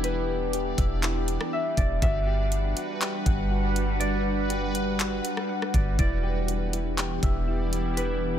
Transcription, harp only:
0.03 2.08 B4 loud
1.53 2.02 E5 medium
1.77 3.62 D5 medium
2.02 3.97 E5 loud
4.00 5.74 D5 loud
5.74 5.99 D5 medium
5.99 7.93 D5 loud
7.97 8.39 B4 loud

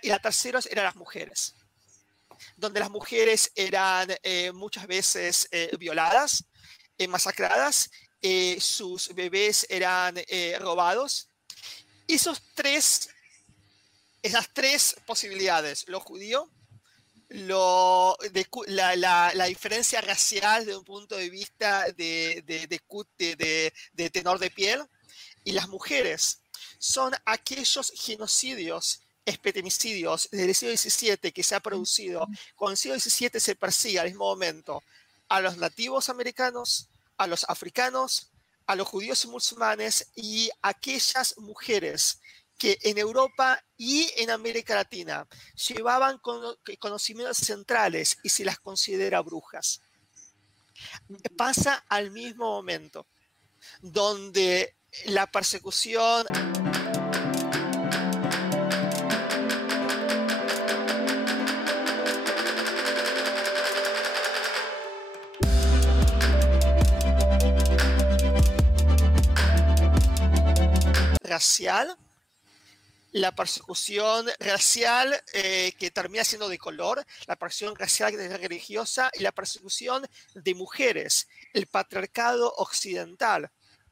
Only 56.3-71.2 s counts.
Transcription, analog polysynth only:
56.30 57.32 F#3 medium
56.30 57.32 C4 medium
56.30 57.32 E4 medium
56.30 57.32 A4 medium
56.30 57.32 D5 medium
57.34 57.51 F#3 loud
57.34 57.51 C4 medium
57.34 57.51 E4 medium
57.34 57.51 A4 medium
57.34 57.51 D5 loud
57.53 58.89 F#3 medium
57.53 58.89 C4 medium
57.53 58.89 E4 medium
57.53 58.89 A4 medium
57.53 58.89 F#5 loud
58.91 59.09 F#3 medium
58.91 59.09 C4 medium
58.91 59.09 E4 medium
58.91 59.09 A4 medium
58.91 59.09 C5 loud
59.11 60.47 A3 medium
59.11 60.47 C4 medium
59.11 60.47 G4 medium
59.11 60.47 B4 medium
59.11 60.47 D5 medium
60.49 60.67 A3 loud
60.49 60.67 C4 medium
60.49 60.67 G4 medium
60.49 60.67 B4 medium
60.49 60.67 D5 loud
60.69 62.05 A3 medium
60.69 62.05 C4 medium
60.69 62.05 G4 medium
60.69 62.05 B4 medium
60.69 62.05 F#5 loud
62.07 62.25 A3 medium
62.07 62.25 C4 medium
62.07 62.25 G4 medium
62.07 62.25 B4 medium
62.07 62.25 D5 medium
62.27 63.63 A3 medium
62.27 63.63 C4 medium
62.27 63.63 G4 medium
62.27 63.63 B4 medium
62.27 63.63 D5 medium
63.65 63.83 A3 medium
63.65 63.83 C4 medium
63.65 63.83 G4 medium
63.65 63.83 B4 medium
63.65 63.83 D5 loud
63.85 64.64 A3 loud
63.85 64.64 C4 medium
63.85 64.64 G4 medium
63.85 64.64 B4 medium
63.85 64.64 F#5 loud
65.43 66.79 G3 medium
65.43 66.79 C4 medium
65.43 66.79 E4 medium
65.43 66.79 B4 medium
65.43 66.79 D5 medium
66.81 66.99 G3 loud
66.81 66.99 C4 medium
66.81 66.99 E4 medium
66.81 66.99 B4 medium
66.81 66.99 D5 loud
67.01 68.37 G3 medium
67.01 68.37 C4 medium
67.01 68.37 E4 medium
67.01 68.37 B4 medium
67.01 68.37 G5 loud
68.39 68.57 G3 medium
68.39 68.57 C4 medium
68.39 68.57 E4 medium
68.39 68.57 B4 medium
68.39 68.57 D5 loud
68.59 69.95 F#3 medium
68.59 69.95 C4 medium
68.59 69.95 E4 medium
68.59 69.95 A4 medium
69.97 70.15 F#3 medium
69.97 70.15 C4 medium
69.97 70.15 E4 medium
69.97 70.15 A4 medium
69.97 70.15 D5 loud
70.16 71.17 F#3 loud
70.16 71.17 C4 medium
70.16 71.17 E4 medium
70.16 71.17 A4 medium
70.16 71.17 F#5 loud

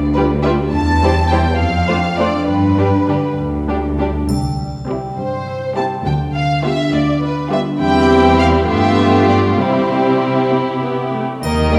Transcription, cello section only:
0.00 0.58 D2 soft
0.73 1.45 E2 soft
1.59 2.33 F2 soft
2.48 3.23 G2 soft
3.38 4.13 D2 soft
4.28 5.00 C2 soft
5.18 5.89 G2 soft
6.06 6.76 D2 soft
6.93 7.63 D2 soft
7.80 8.64 E2 soft
8.68 9.57 G2 soft
9.58 11.22 C3 soft
11.44 11.79 D#3 soft

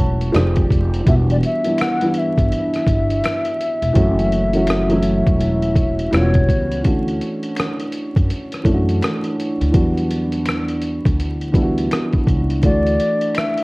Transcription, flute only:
1.09 1.15 E5 loud
1.32 1.37 D5 medium
1.45 1.83 E5 loud
1.81 2.20 F#5 loud
2.18 6.14 E5 medium
6.15 6.82 C#5 medium
12.65 13.39 D5 loud
13.37 13.63 E5 loud

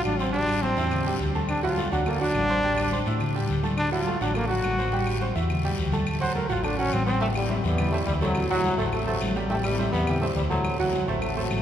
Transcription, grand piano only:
0.00 0.15 F#3 medium
0.00 0.15 F#4 medium
0.00 0.15 F#5 medium
0.20 0.32 C4 medium
0.20 0.32 C5 medium
0.20 0.32 C6 medium
0.34 0.58 G3 medium
0.34 0.58 G4 medium
0.34 0.58 G5 medium
0.63 0.75 C4 medium
0.63 0.75 C5 medium
0.63 0.75 C6 medium
0.78 1.01 E4 medium
0.78 1.01 E5 medium
0.78 1.01 E6 medium
1.06 1.29 G3 medium
1.06 1.30 G4 medium
1.06 1.30 G5 loud
1.35 1.58 A3 medium
1.35 1.58 A4 medium
1.35 1.59 A5 medium
1.63 1.75 F#3 loud
1.63 1.75 F#4 loud
1.63 1.75 F#5 loud
1.77 1.89 A3 medium
1.77 1.89 A4 medium
1.77 1.89 A5 medium
1.92 2.04 F#3 medium
1.92 2.04 F#4 medium
1.92 2.04 F#5 medium
2.07 2.18 A3 medium
2.07 2.18 A4 medium
2.07 2.19 A5 medium
2.21 2.44 F#3 medium
2.21 2.44 F#4 medium
2.21 2.45 F#5 medium
2.50 2.61 C4 medium
2.50 2.61 C5 medium
2.50 2.62 C6 medium
2.64 2.87 G3 medium
2.64 2.87 G4 medium
2.64 2.87 G5 medium
2.92 3.04 C4 medium
2.92 3.04 C5 medium
2.92 3.04 C6 medium
3.07 3.30 E4 medium
3.07 3.30 E5 medium
3.07 3.31 E6 medium
3.35 3.58 G3 medium
3.35 3.59 G4 loud
3.35 3.59 G5 medium
3.63 3.87 A3 medium
3.63 3.87 A4 medium
3.63 3.87 A5 medium
3.92 4.04 F#3 loud
3.92 4.04 F#4 medium
3.92 4.04 F#5 loud
4.06 4.18 A3 medium
4.06 4.18 A4 medium
4.06 4.19 A5 medium
4.21 4.33 F#3 medium
4.21 4.33 F#4 medium
4.21 4.33 F#5 medium
4.35 4.47 A3 medium
4.35 4.47 A4 medium
4.35 4.47 A5 medium
4.50 4.73 F#3 medium
4.50 4.73 F#4 medium
4.50 4.74 F#5 medium
4.79 4.90 C4 medium
4.79 4.90 C5 medium
4.79 4.90 C6 medium
4.92 5.16 G3 medium
4.92 5.16 G4 medium
4.92 5.16 G5 medium
5.21 5.33 C4 medium
5.21 5.33 C5 medium
5.21 5.33 C6 medium
5.35 5.59 E4 medium
5.35 5.59 E5 medium
5.35 5.59 E6 medium
5.64 5.88 G3 medium
5.64 5.88 G4 medium
5.64 5.88 G5 medium
5.93 6.16 A3 medium
5.93 6.16 A4 medium
5.93 6.16 A5 medium
6.21 6.33 F#3 loud
6.21 6.33 F#4 loud
6.21 6.33 F#5 loud
6.35 6.47 A3 medium
6.35 6.47 A4 medium
6.35 6.47 A5 medium
6.49 6.61 F#3 medium
6.49 6.61 F#4 medium
6.49 6.61 F#5 medium
6.64 6.76 A3 medium
6.64 6.76 A4 medium
6.64 6.76 A5 medium
6.79 7.02 F#3 medium
6.79 7.02 F#4 medium
6.79 7.02 F#5 medium
7.07 7.19 C4 medium
7.07 7.19 C5 medium
7.07 7.19 C6 medium
7.21 7.45 G3 medium
7.21 7.45 G4 medium
7.21 7.45 G5 medium
7.50 7.73 C4 medium
7.50 7.74 C5 medium
7.50 7.74 E5 medium
7.79 7.91 G3 medium
7.79 7.91 G4 medium
7.79 7.91 G5 medium
7.93 8.17 C4 medium
7.93 8.17 C5 medium
7.93 8.17 E5 medium
8.22 8.45 A3 medium
8.22 8.45 A4 medium
8.22 8.45 C5 medium
8.51 8.74 F#3 loud
8.51 8.74 F#4 loud
8.51 8.74 F#5 loud
8.79 9.02 A3 medium
8.79 9.02 A4 medium
8.79 9.03 C5 medium
9.07 9.31 A3 medium
9.07 9.31 A4 medium
9.07 9.31 C5 medium
9.36 9.48 G3 loud
9.36 9.48 G4 medium
9.36 9.48 G5 medium
9.50 9.74 G3 medium
9.50 9.74 G4 medium
9.50 9.74 G5 medium
9.79 10.02 C4 medium
9.79 10.02 C5 medium
9.79 10.03 E5 medium
10.08 10.19 G3 medium
10.08 10.20 G4 medium
10.08 10.20 G5 medium
10.22 10.45 C4 medium
10.22 10.45 C5 medium
10.22 10.46 E5 medium
10.50 10.74 A3 medium
10.50 10.74 A4 medium
10.50 10.74 C5 medium
10.79 11.02 F#3 loud
10.79 11.03 F#4 loud
10.79 11.03 F#5 loud
11.08 11.31 A3 medium
11.08 11.31 A4 medium
11.08 11.31 C5 medium
11.37 11.60 A3 medium
11.37 11.60 A4 medium
11.37 11.60 C5 medium

